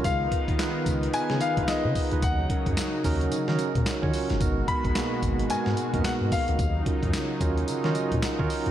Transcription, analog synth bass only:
X:1
M:4/4
L:1/16
Q:"Swing 16ths" 1/4=110
K:Ebm
V:1 name="Analog synth bass" clef=bass
D,,2 z E,, z2 D,,2 D, D, z D,, z D, z D,, | E,,2 z G,, z2 E,,2 z E, z B,, z E, z G,,, | A,,,2 z B,,, z2 A,,,2 A,, A,, z G,, z A,, z D,, | E,,2 z G,, z2 E,,2 E, E, z B,, z E, z C,, |]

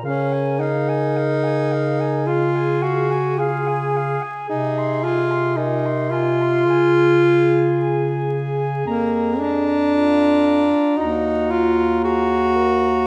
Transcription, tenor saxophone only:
X:1
M:4/4
L:1/8
Q:1/4=55
K:Db
V:1 name="Tenor saxophone"
D E3 F G A2 | E F E F4 z | B, =D3 E F G2 |]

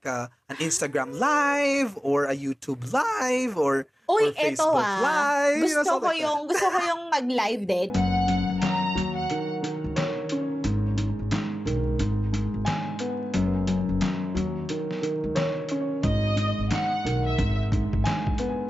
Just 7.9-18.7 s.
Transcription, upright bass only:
X:1
M:4/4
L:1/16
Q:"Swing 16ths" 1/4=89
K:G#m
V:1 name="Upright bass" clef=bass
F,,,3 F,,, z2 D,,2 z3 C,, z4 | G,,,3 G,,, z2 B,,,2 G,,,3 G,,, z4 | F,,,3 F,,, z2 D,,2 z3 C,, z4 | G,,,3 G,,, z2 B,,,2 G,,,3 G,,, z4 |]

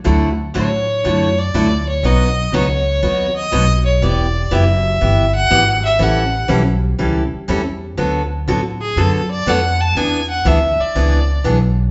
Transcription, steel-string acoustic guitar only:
X:1
M:4/4
L:1/8
Q:"Swing" 1/4=121
K:D
V:1 name="Steel-string acoustic guitar"
[D,F,A,EF] z [D,F,A,EF] z [D,F,A,EF] z [D,F,A,EF] z | [B,,F,B,^DF] z [B,,F,B,DF] z [B,,F,B,DF] z [B,,F,B,DF] z | [E,B,EG] z [E,B,EG] z [E,B,EG] z [E,B,EG] z | [E,G,CEA] z [E,G,CEA] z [E,G,CEA] z [E,G,CEA] z |
[D,F,B,FA] z [D,F,B,FA] z [D,F,B,FA] z [D,F,B,FA] z | [E,B,D^G] z [E,B,DG] z [E,B,DG] z [E,B,DG] z |]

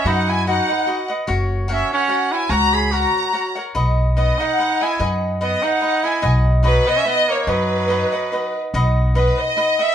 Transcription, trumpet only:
X:1
M:3/4
L:1/16
Q:"Swing" 1/4=145
K:B
V:1 name="Trumpet"
D2 E2 D6 z2 | z4 C2 C4 E2 | F2 G2 F6 z2 | z4 B,2 D4 E2 |
z4 B,2 D4 E2 | z4 F,2 B, C B,2 A,2 | F,8- F,2 z2 | z12 |]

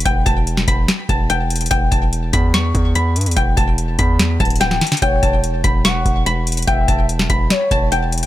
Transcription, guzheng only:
X:1
M:4/4
L:1/8
Q:1/4=145
K:Edor
V:1 name="Guzheng"
g a2 b z a g2 | g a2 b c'2 b z | g a2 b z a g2 | g a2 b c'2 b z |
g a2 b z a g2 |]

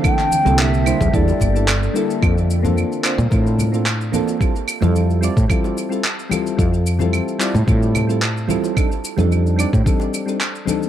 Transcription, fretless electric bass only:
X:1
M:4/4
L:1/16
Q:1/4=110
K:Bblyd
V:1 name="Fretless electric bass" clef=bass
z3 C,,3 z E,, E,, z G,,,3 z3 | F,,4 z3 B,, A,,6 z2 | z3 F,,3 z A,, z8 | F,,4 z3 A,, A,,6 z2 |
z3 F,,3 z A,, z8 |]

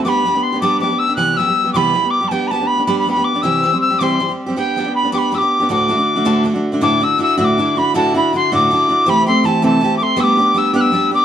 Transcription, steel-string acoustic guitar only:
X:1
M:6/8
L:1/16
Q:3/8=107
K:Dmix
V:1 name="Steel-string acoustic guitar"
[G,B,DG]2 [G,B,DG] [B,DG]2 [B,DG] [G,B,DG]2 [G,B,DG] [B,DG]2 [B,DG] | [C,E,G,B,G]2 [E,G,B,G] [G,B,G]2 [G,B,G] [C,E,G,B,G]2 [E,G,B,G] [G,B,G]2 [G,B,G] | [G,B,DG]2 [G,B,DG] [B,DG]2 [B,DG] [G,B,DG]2 [G,B,DG] [B,DG]2 [B,DG] | [C,E,G,CG]2 [E,G,CG] [G,CG]2 [G,CG] [C,E,G,CG]2 [E,G,CG] [G,CG]2 [G,CG] |
[G,B,DG]2 [G,B,DG] [B,DG]2 [B,DG] [G,B,DG]2 [G,B,DG] [B,DG]2 [B,DG] | [D,,A,,D,A,DF]2 [D,A,DF] [D,A,DF]2 [D,A,DF] [D,,A,,D,A,DF]2 [D,A,DF] [D,A,DF]2 [D,A,DF] | [D,,A,,D,DEF]2 [D,DEF]2 [D,DEF]2 [D,,A,,D,DEF]2 [D,DEF]2 [D,DEF]2 | [D,,A,,D,DEF]2 [D,DEF]2 [D,DEF]2 [D,,A,,D,DEF]2 [D,DEF]2 [D,DEF]2 |
[C,E,A,CG]2 [A,CG]2 [E,A,CG]2 [C,E,A,CG]2 [E,A,CG]2 [A,CG]2 | [G,B,DG]2 [B,DG]2 [G,B,DG]2 [G,B,DG]2 [G,B,DG]2 [B,DG]2 |]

